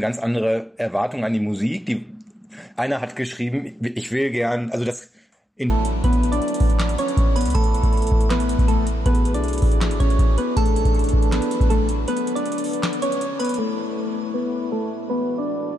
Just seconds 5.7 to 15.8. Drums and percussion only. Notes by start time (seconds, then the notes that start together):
5.85 closed hi-hat
6.04 kick, closed hi-hat
6.13 closed hi-hat
6.23 closed hi-hat
6.32 closed hi-hat
6.42 closed hi-hat
6.48 closed hi-hat
6.54 closed hi-hat
6.60 kick, open hi-hat
6.70 closed hi-hat
6.79 snare, clap, closed hi-hat
6.89 closed hi-hat
6.98 closed hi-hat
7.08 closed hi-hat
7.17 kick, closed hi-hat
7.36 closed hi-hat
7.41 closed hi-hat
7.45 closed hi-hat
7.50 closed hi-hat
7.55 kick, closed hi-hat
7.64 closed hi-hat
7.74 closed hi-hat
7.83 kick, closed hi-hat
7.93 closed hi-hat
7.97 closed hi-hat
8.02 closed hi-hat
8.07 closed hi-hat
8.11 kick
8.21 closed hi-hat
8.30 snare, clap, closed hi-hat
8.40 closed hi-hat
8.49 closed hi-hat
8.59 kick, closed hi-hat
8.68 closed hi-hat
8.87 closed hi-hat
9.06 kick, closed hi-hat
9.15 closed hi-hat
9.25 closed hi-hat
9.34 closed hi-hat
9.44 closed hi-hat
9.48 closed hi-hat
9.53 closed hi-hat
9.58 closed hi-hat
9.62 kick, open hi-hat
9.72 closed hi-hat
9.81 snare, clap, closed hi-hat
9.91 closed hi-hat
10.00 kick, closed hi-hat
10.10 closed hi-hat
10.19 kick, closed hi-hat
10.38 closed hi-hat
10.57 kick, closed hi-hat
10.66 closed hi-hat
10.76 closed hi-hat
10.85 kick, closed hi-hat
10.95 closed hi-hat
10.99 closed hi-hat
11.04 closed hi-hat
11.09 closed hi-hat
11.13 kick
11.22 closed hi-hat
11.32 snare, clap, closed hi-hat
11.42 closed hi-hat
11.51 closed hi-hat
11.61 kick, closed hi-hat
11.70 closed hi-hat
11.89 closed hi-hat
12.08 closed hi-hat
12.17 closed hi-hat
12.27 closed hi-hat
12.36 closed hi-hat
12.46 closed hi-hat
12.52 closed hi-hat
12.58 closed hi-hat
12.64 open hi-hat
12.73 closed hi-hat
12.83 snare, clap, closed hi-hat
12.93 closed hi-hat
13.02 closed hi-hat
13.12 closed hi-hat
13.21 closed hi-hat
13.40 closed hi-hat
13.45 closed hi-hat
13.49 closed hi-hat
13.54 closed hi-hat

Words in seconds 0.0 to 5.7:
ganz andere Erwartung an die Musik. Die, einer hat geschrieben, ich will gern, also das in